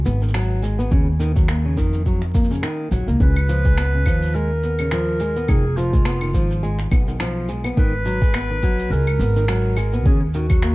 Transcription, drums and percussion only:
0.06 shaker
0.22 shaker
0.28 shaker
0.34 finger snap, shaker
0.42 shaker
0.63 shaker
0.79 shaker
0.91 kick, shaker
1.20 shaker
1.36 kick, shaker
1.48 finger snap, shaker
1.77 kick, shaker
1.93 shaker
2.06 kick, shaker
2.22 finger snap
2.34 kick, shaker
2.44 shaker
2.50 shaker
2.54 shaker
2.63 finger snap, shaker
2.92 shaker
3.08 shaker
3.20 kick, shaker
3.36 claves
3.49 shaker
3.65 kick, shaker
3.78 finger snap, shaker
4.06 kick, claves, shaker
4.22 shaker
4.24 shaker
4.28 shaker
4.31 shaker
4.32 shaker
4.35 shaker
4.63 shaker
4.79 claves, shaker
4.91 finger snap, shaker
5.20 shaker
5.36 shaker
5.48 kick, claves, shaker
5.77 shaker
5.93 kick, shaker
6.05 finger snap, shaker
6.21 claves
6.34 kick, shaker
6.51 shaker
6.63 shaker
6.79 finger snap
6.91 kick, claves, shaker
7.08 shaker
7.20 finger snap, shaker
7.49 shaker
7.64 claves, shaker
7.77 kick, shaker
8.06 shaker
8.22 kick, shaker
8.34 finger snap, claves, shaker
8.63 kick, shaker
8.79 shaker
8.91 shaker
9.07 claves
9.20 shaker
9.36 shaker
9.48 finger snap, shaker
9.77 claves, shaker
9.93 shaker
10.06 kick, shaker
10.34 shaker
10.50 kick, claves, shaker
10.62 finger snap, shaker

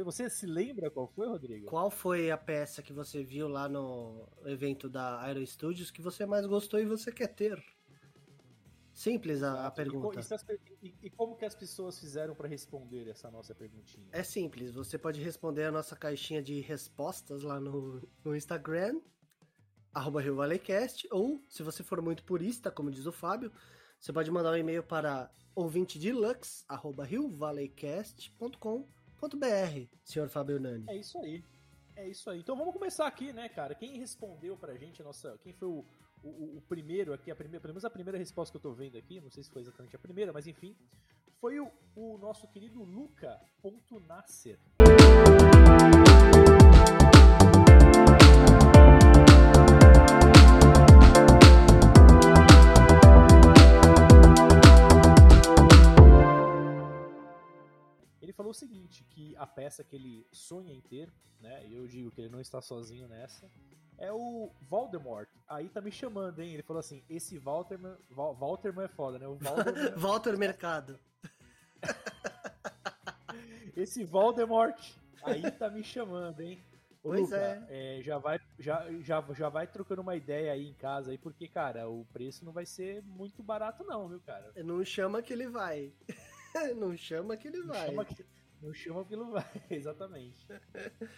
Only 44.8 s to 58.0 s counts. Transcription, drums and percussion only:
44.86 closed hi-hat
44.99 kick, snare, closed hi-hat
45.26 closed hi-hat
45.39 closed hi-hat
45.53 kick, closed hi-hat
45.66 closed hi-hat
45.79 closed hi-hat
45.93 closed hi-hat
46.06 kick, snare, closed hi-hat
46.20 closed hi-hat
46.33 closed hi-hat
46.46 closed hi-hat
46.60 kick, closed hi-hat
46.73 snare
46.87 closed hi-hat
47.00 closed hi-hat
47.13 kick, snare, closed hi-hat
47.40 closed hi-hat
47.54 closed hi-hat
47.67 kick, closed hi-hat
47.80 closed hi-hat
47.94 closed hi-hat
48.07 closed hi-hat
48.20 kick, snare, closed hi-hat
48.34 closed hi-hat
48.47 closed hi-hat
48.61 closed hi-hat
48.74 kick, closed hi-hat
49.01 kick, closed hi-hat
49.14 closed hi-hat
49.28 kick, snare, closed hi-hat
49.54 closed hi-hat
49.68 closed hi-hat
49.81 kick, closed hi-hat
49.95 closed hi-hat
50.08 closed hi-hat
50.21 closed hi-hat
50.35 kick, snare, closed hi-hat
50.48 closed hi-hat
50.61 closed hi-hat
50.75 closed hi-hat
50.88 kick, closed hi-hat
51.02 snare
51.15 closed hi-hat
51.28 closed hi-hat
51.42 kick, snare, closed hi-hat
51.68 closed hi-hat
51.82 closed hi-hat
51.95 kick, closed hi-hat
52.09 closed hi-hat
52.22 closed hi-hat
52.36 closed hi-hat
52.49 kick, snare, closed hi-hat
52.62 closed hi-hat
52.76 closed hi-hat
52.89 closed hi-hat
53.03 kick, closed hi-hat
53.29 kick, closed hi-hat
53.43 closed hi-hat
53.56 kick, snare, closed hi-hat
53.83 closed hi-hat
53.96 closed hi-hat
54.10 kick, closed hi-hat
54.23 closed hi-hat
54.37 closed hi-hat
54.50 closed hi-hat
54.63 kick, snare, closed hi-hat
54.77 closed hi-hat
54.90 closed hi-hat
55.03 closed hi-hat
55.17 kick, closed hi-hat
55.30 snare, closed hi-hat
55.44 closed hi-hat
55.57 closed hi-hat
55.70 kick, snare, closed hi-hat
55.84 closed hi-hat
55.97 kick

